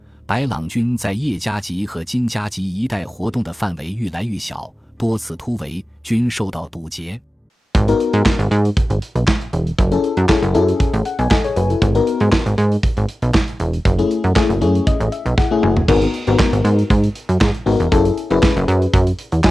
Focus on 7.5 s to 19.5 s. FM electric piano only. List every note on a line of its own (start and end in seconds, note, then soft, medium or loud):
7.88 8.34 B3 medium
7.88 8.34 D#4 medium
7.88 8.34 F#4 medium
7.88 8.34 A#4 loud
9.91 10.08 C#4 medium
9.91 10.09 E4 medium
9.91 10.09 G#4 medium
9.91 10.09 A4 medium
10.29 10.41 C#4 medium
10.29 10.41 E4 medium
10.29 10.41 G#4 medium
10.29 10.42 A4 medium
10.54 10.89 C#4 medium
10.54 10.90 E4 medium
10.54 10.90 G#4 medium
10.54 10.90 A4 loud
11.05 11.18 F#5 medium
11.19 11.30 G#5 medium
11.31 11.44 A4 soft
11.31 11.44 D#5 medium
11.31 11.78 G#5 medium
11.44 11.56 G#4 medium
11.44 11.56 C#5 medium
11.56 11.69 F#4 soft
11.56 11.69 B4 medium
11.70 11.94 E4 medium
11.70 11.94 A4 medium
11.95 12.41 B3 medium
11.95 12.41 D#4 medium
11.95 12.41 F#4 medium
11.95 12.41 A#4 loud
13.98 14.15 A3 medium
13.98 14.15 C#4 medium
13.98 14.15 E4 medium
13.98 14.15 G#4 medium
14.35 14.48 A3 medium
14.35 14.48 C#4 medium
14.35 14.48 E4 medium
14.35 14.48 G#4 loud
14.61 14.96 A3 medium
14.61 14.96 C#4 medium
14.61 14.96 E4 medium
14.61 14.97 G#4 medium
14.61 14.85 C#5 medium
14.87 15.10 D#5 medium
15.12 15.36 E5 medium
15.37 15.44 E4 medium
15.37 15.44 G#4 loud
15.37 15.61 F#5 medium
15.51 15.74 A3 medium
15.51 15.74 C#4 medium
15.51 15.74 E4 medium
15.51 15.74 G#4 medium
15.63 15.87 G#5 medium
15.88 16.06 B3 medium
15.88 16.06 D#4 medium
15.88 16.06 F#4 medium
15.88 16.07 A#4 loud
16.27 16.73 B3 medium
16.27 16.73 D#4 medium
16.27 16.73 F#4 medium
16.27 16.73 A#4 medium
17.66 17.78 B3 medium
17.66 17.79 D#4 medium
17.66 17.79 F#4 medium
17.66 17.79 A#4 medium
17.92 18.10 C#4 medium
17.92 18.10 E4 medium
17.92 18.10 G#4 medium
17.92 18.10 A4 loud
18.30 18.76 C#4 medium
18.30 18.77 E4 medium
18.30 18.77 G#4 medium
18.30 18.77 B4 medium
19.44 19.50 D#5 medium
19.44 19.50 G#5 medium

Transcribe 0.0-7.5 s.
白朗军在叶家集和金家集一带活动的范围愈来愈小。多次突围均受到堵截。